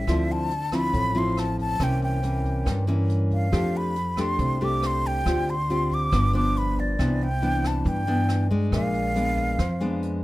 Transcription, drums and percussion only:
0.07 kick, cross-stick, closed hi-hat
0.29 closed hi-hat
0.50 closed hi-hat
0.72 kick, cross-stick, closed hi-hat
0.94 kick, closed hi-hat
1.16 closed hi-hat
1.37 cross-stick, closed hi-hat
1.58 kick, closed hi-hat
1.80 kick, cross-stick, closed hi-hat
2.02 closed hi-hat
2.23 closed hi-hat
2.45 kick, closed hi-hat
2.66 kick, cross-stick, closed hi-hat
2.88 closed hi-hat
3.09 closed hi-hat
3.31 kick, closed hi-hat
3.53 kick, cross-stick, closed hi-hat
3.75 closed hi-hat
3.96 closed hi-hat
4.17 kick, cross-stick, closed hi-hat
4.39 kick, closed hi-hat
4.61 closed hi-hat
4.82 cross-stick, closed hi-hat
5.04 kick, closed hi-hat
5.26 kick, cross-stick, closed hi-hat
5.48 closed hi-hat
5.69 closed hi-hat
5.91 kick, closed hi-hat
6.12 kick, cross-stick, closed hi-hat
6.34 closed hi-hat
6.56 closed hi-hat
6.77 kick, closed hi-hat
6.99 kick, cross-stick, closed hi-hat
7.21 closed hi-hat
7.42 closed hi-hat
7.64 kick, cross-stick, closed hi-hat
7.85 kick, closed hi-hat
8.07 closed hi-hat
8.29 cross-stick, closed hi-hat
8.51 kick, closed hi-hat
8.72 kick, cross-stick, closed hi-hat
8.94 closed hi-hat
9.16 closed hi-hat
9.37 kick, closed hi-hat
9.59 kick, cross-stick, closed hi-hat
9.81 closed hi-hat
10.03 closed hi-hat

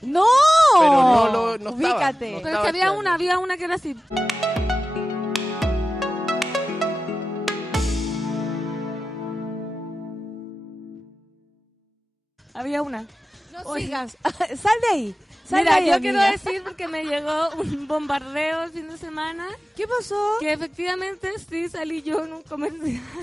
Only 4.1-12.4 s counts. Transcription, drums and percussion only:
4.30 finger snap
4.56 kick
5.36 finger snap
5.62 kick
6.42 finger snap
7.48 finger snap
7.74 kick, crash

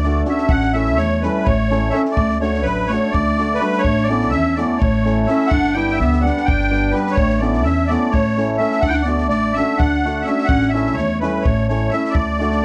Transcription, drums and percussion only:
0.03 snare
0.25 snare
0.38 snare
0.49 kick
0.62 snare
0.75 snare
0.86 snare
0.98 snare
1.23 snare
1.47 kick
1.72 snare
1.94 snare
2.05 snare
2.17 kick
2.30 snare
2.43 snare
2.54 snare
2.66 snare
2.90 snare
3.14 kick
3.38 snare
3.61 snare
3.73 snare
3.84 kick
3.97 snare
4.10 snare
4.21 snare
4.32 snare
4.58 snare
4.82 kick
5.06 snare
5.29 snare
5.51 kick
5.64 snare
5.77 snare
5.89 snare
6.01 snare
6.13 snare
6.26 snare
6.37 snare
6.48 kick
6.60 snare
6.73 snare
6.95 snare
7.07 snare
7.17 kick
7.30 snare
7.42 snare
7.53 snare
7.65 snare
7.90 snare
8.14 kick
8.38 snare
8.61 snare
8.72 snare
8.83 kick
8.95 snare
9.07 snare
9.18 snare
9.31 snare
9.57 snare
9.80 kick
10.05 snare
10.27 snare
10.38 snare
10.49 kick
10.62 snare
10.76 snare
10.86 snare
10.97 snare
11.23 snare
11.45 kick
11.70 snare
11.93 snare
12.05 snare
12.15 kick
12.41 snare
12.52 snare

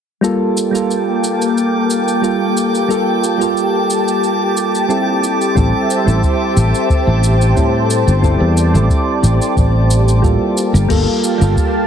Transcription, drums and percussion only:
0.24 cabasa
0.57 cabasa
0.75 cabasa
0.91 cabasa
1.24 cabasa
1.42 cabasa
1.58 cabasa
1.90 cabasa
2.08 cabasa
2.24 cabasa
2.57 cabasa
2.75 cabasa
2.90 cabasa
3.24 cabasa
3.41 cabasa
3.57 cabasa
3.90 cabasa
4.08 cabasa
4.24 cabasa
4.57 cabasa
4.75 cabasa
4.90 cabasa
5.24 cabasa
5.41 cabasa
5.56 kick, cabasa
5.90 cabasa
6.08 cabasa
6.23 kick, cabasa
6.57 cabasa
6.75 cabasa
6.90 kick, cabasa
7.24 cabasa
7.41 cabasa
7.56 kick, cabasa
7.90 cabasa
8.08 cabasa
8.23 kick, cabasa
8.57 cabasa
8.75 cabasa
8.90 kick, cabasa
9.24 cabasa
9.42 cabasa
9.56 kick, cabasa
9.91 cabasa
10.08 cabasa
10.23 kick, cabasa
10.57 cabasa
10.75 cabasa
10.90 kick, crash, cabasa
11.24 cabasa
11.42 cabasa
11.57 kick, cabasa

